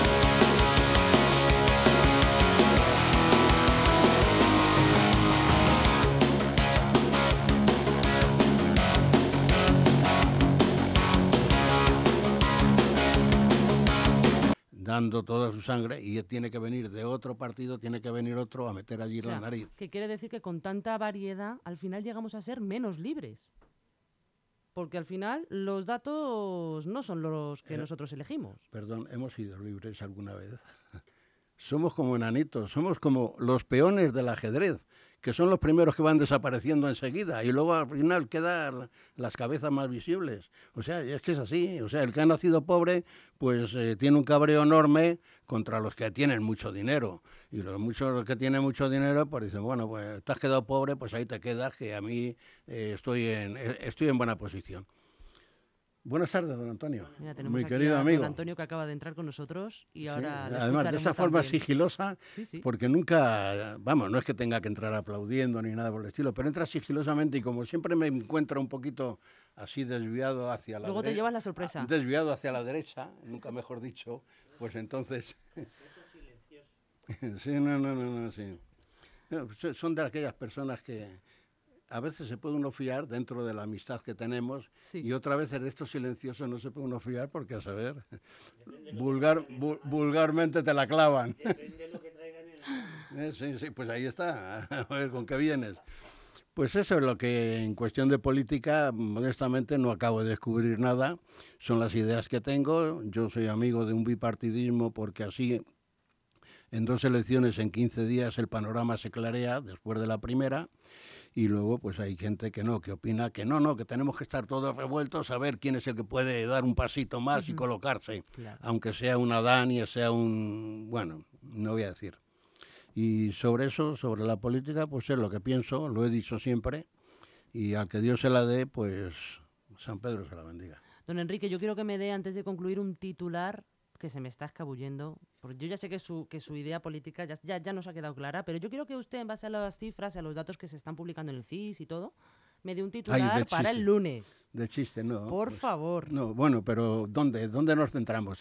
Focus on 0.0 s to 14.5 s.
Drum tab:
CC |x-------|--------|--------|--------|
HH |--o-o-o-|o-o-o-o-|o-o-o-o-|--------|
SD |--o---o-|--o---o-|--o---o-|o-------|
T1 |--------|--------|--------|--oo----|
T2 |--------|--------|--------|----o---|
FT |--------|--------|--------|------oo|
BD |oo-ooo--|oo-ooo-o|-o-ooo-o|----o---|

CC |--------|--------|--------|--------|
HH |oooooooo|oooooooo|oooooooo|oooooooo|
SD |--o---o-|--o---o-|--o---o-|--o---o-|
T1 |--------|--------|--------|--------|
T2 |--------|--------|--------|--------|
FT |--------|--------|--------|--------|
BD |oo--oo--|oo--oo--|oo--oo--|oo--oo-o|

CC |--------|--------|
HH |oooooooo|oooooooo|
SD |--o---o-|--o---o-|
T1 |--------|--------|
T2 |--------|--------|
FT |--------|--------|
BD |-o--oo--|oo--oo--|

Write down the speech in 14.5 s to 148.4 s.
dando toda su sangre y tiene que venir de otro partido, tiene que venir otro a meter allí la nariz. Que quiere decir que con tanta variedad al final llegamos a ser menos libres. Porque al final los datos no son los que eh, nosotros elegimos. Perdón, ¿hemos sido libres alguna vez? somos como enanitos, somos como los peones del ajedrez que son los primeros que van desapareciendo enseguida y luego al final quedan las cabezas más visibles. O sea, es que es así. O sea, el que ha nacido pobre, pues eh, tiene un cabreo enorme contra los que tienen mucho dinero. Y los muchos que tienen mucho dinero, pues dicen, bueno, pues te has quedado pobre, pues ahí te quedas, que a mí eh, estoy, en, eh, estoy en buena posición. Buenas tardes, don Antonio. Muy querido amigo. Don Antonio que acaba de entrar con nosotros y ahora. Además, de esa forma sigilosa, porque nunca, vamos, no es que tenga que entrar aplaudiendo ni nada por el estilo, pero entra sigilosamente y como siempre me encuentro un poquito así desviado hacia la Luego te llevas la sorpresa. Desviado hacia la derecha, nunca mejor dicho, pues entonces. sí, no, no, no, no, sí. Son de aquellas personas que, a veces se puede uno fiar dentro de la amistad que tenemos y otra vez de estos silenciosos no se puede uno fiar porque a saber, vulgar, vulgarmente te la clavan. Eh, sí, sí, pues ahí está, a ver con qué vienes. Pues eso es lo que en cuestión de política, modestamente, no acabo de descubrir nada. Son las ideas que tengo. Yo soy amigo de un bipartidismo porque así en dos elecciones en 15 días el panorama se clarea después de la primera y luego pues hay gente que no, que opina que no, no, que tenemos que estar todos revueltos a ver quién es el que puede dar un pasito más y colocarse, aunque sea un Adán y sea un, bueno, no voy a decir. Y sobre eso, sobre la política, pues es lo que pienso, lo he dicho siempre, y al que Dios se la dé, pues San Pedro se la bendiga. Don Enrique, yo quiero que me dé, antes de concluir, un titular que se me está escabullendo. Porque yo ya sé que su, que su idea política ya, ya, ya nos ha quedado clara, pero yo quiero que usted, en base a las cifras y a los datos que se están publicando en el CIS y todo, me dé un titular para el lunes. De chiste, no. Por pues, favor. No, bueno, pero ¿dónde, ¿dónde nos centramos?